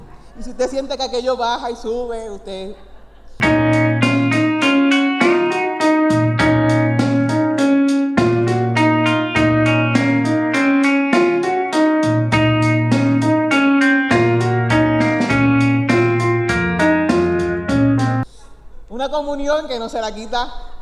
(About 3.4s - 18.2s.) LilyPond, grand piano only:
\new Staff \with { instrumentName = "Grand piano" } { \time 5/4 \key ges \lydian \tempo 4 = 101 ees'4 des'8 ees'8 des'4 f'8 ges'8 ees'4 | ees'4 des'8 ees'8 des'4 f'8 ges'8 ees'4 | ees'4 des'8 ees'8 des'4 f'8 ges'8 ees'4 | ees'4 des'8 ees'8 des'4 f'8 ges'8 ees'4 |
des'4 f'8 f'4 ees'8 f'4 des'8 c'8 | }